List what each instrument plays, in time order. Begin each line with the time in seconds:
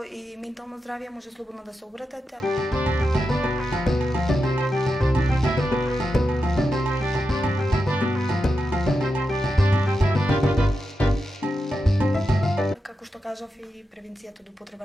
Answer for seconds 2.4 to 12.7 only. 2.42 upright piano G3 G4 G5, trumpet section D4 D5, high conga
2.57 high conga, low timbale, low agogo, short guiro
2.72 upright bass D2, upright piano C3 C4 C5, trumpet section D4 D5, short guiro
2.86 high conga, low conga, low agogo, long guiro
3.00 upright piano G3 G4 G5, trumpet section C4 C5, high conga, low conga
3.15 upright bass G1, trumpet section E4 E5, high conga, low timbale, low agogo, short guiro
3.29 upright piano B3 B4 B5, trumpet section D4 D5, high conga, short guiro
3.43 upright piano B2 B3 B4, high conga, low agogo, long guiro
3.58 trumpet section B3 B4, high conga
3.72 upright piano F3 F4 F5, high conga, low timbale, low agogo, short guiro
3.86 upright bass D2, upright piano B2 B3 B4, high conga, short guiro
4.01 high conga, low agogo, long guiro
4.14 upright piano F3 F4 F5, high conga, low agogo
4.29 upright bass C2, upright piano D3 D4 D5, high conga, low timbale, short guiro
4.43 upright piano C3 C4 C5, trumpet section C4 C5, high conga, low agogo, short guiro
4.58 trumpet section C4 C5, high conga, low agogo, long guiro
4.71 upright piano G3 G4 G5, trumpet section D4 D5, high conga
4.86 trumpet section D4 D5, high conga, low timbale, low agogo, short guiro
5.00 upright bass C2, upright piano C3 C4 C5, trumpet section D4 D5, high conga, short guiro
5.15 trumpet section D4 D5, high conga, low conga, low agogo, long guiro
5.28 upright piano G3 G4 G5, trumpet section C4 C5, high conga, low conga
5.43 upright bass G1, trumpet section E4 E5, high conga, low timbale, low agogo, short guiro
5.57 upright piano B3 B4 B5, trumpet section D4 D5, high conga, short guiro
5.71 upright piano B2 B3 B4, high conga, low agogo, long guiro
5.86 trumpet section B3 B4, high conga
6.00 upright piano F3 F4 F5, high conga, low timbale, low agogo, short guiro
6.14 upright bass D2, upright piano B2 B3 B4, high conga, short guiro
6.29 high conga, low agogo, long guiro
6.43 upright piano F3 F4 F5, high conga, low agogo
6.57 upright bass C2, upright piano D3 D4 D5, high conga, low timbale, short guiro
6.71 upright piano C3 C4 C5, trumpet section C4 C5, high conga, low agogo, short guiro
6.86 trumpet section C4 C5, high conga, low agogo, long guiro
7.00 upright piano G3 G4 G5, trumpet section D4 D5, high conga
7.15 high conga, low timbale, low agogo, short guiro
7.29 upright bass G2, upright piano C3 C4 C5, trumpet section D4 D5, high conga, short guiro
7.43 high conga, low conga, low agogo, long guiro
7.58 upright piano G3 G4 G5, trumpet section C4 C5, high conga
7.72 upright bass G2, trumpet section E4 E5, high conga, low timbale, low agogo, short guiro
7.86 upright piano B3 B4 B5, trumpet section D4 D5, high conga, short guiro
8.01 upright piano B2 B3 B4, low agogo, long guiro
8.14 trumpet section B3 B4, high conga
8.29 upright piano F3 F4 F5, high conga, low timbale, low agogo, short guiro
8.43 upright bass D2, upright piano B2 B3 B4, high conga, short guiro
8.58 high conga, low agogo, long guiro
8.72 upright piano F3 F4 F5, high conga, low agogo
8.86 upright bass C2, upright piano D3 D4 D5, high conga, low timbale, short guiro
9.00 upright piano C3 C4 C5, trumpet section C4 C5, high conga, low agogo, short guiro
9.15 trumpet section C4 C5, high conga, low agogo, long guiro
9.29 upright piano G3 G4 G5, trumpet section D4 D5, high conga
9.44 high conga, low timbale, low agogo, short guiro
9.58 upright bass G2, upright piano C3 C4 C5, trumpet section D4 D5, short guiro
9.72 high conga, low conga, low agogo, long guiro
9.86 upright piano G3 G4 G5, trumpet section C4 C5, high conga
10.00 upright bass G2, trumpet section E4 E5, high conga, low timbale, low agogo, short guiro
10.15 upright piano B3 B4 B5, trumpet section D4 D5, high conga, short guiro
10.29 upright bass G1, upright piano D4 F4 G4, trumpet section F4 G4 B4, high conga, high timbale, long guiro
10.43 upright bass G1, upright piano D4 F4 G4, trumpet section F4 G4 B4, high conga, high timbale, long guiro
10.57 upright bass G1, upright piano D4 F4 G4, trumpet section F4 G4 B4, high conga, high timbale, long guiro
11.00 upright bass G1, upright piano D4 F4 G4, trumpet section F4 G4 B4, high conga, high timbale, long guiro
11.42 upright piano D3 G3 C4, high conga, low agogo, long guiro
11.57 high conga
11.71 upright piano D4 G4 D5, high conga, low timbale, low agogo, short guiro
11.86 upright bass G2, high conga, short guiro
12.00 upright piano D3 G3 C4 G4 C5, high conga, low conga, low agogo, long guiro
12.14 upright piano E4 E5, high conga, low conga
12.29 upright bass G2, high conga, low timbale, low agogo, short guiro
12.43 upright piano F4 F5, high conga, short guiro
12.57 upright piano D4 G4 B4 D5, high conga, low agogo, long guiro
12.71 upright piano F3, high conga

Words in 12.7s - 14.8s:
како што кажав и превенцијата од употреба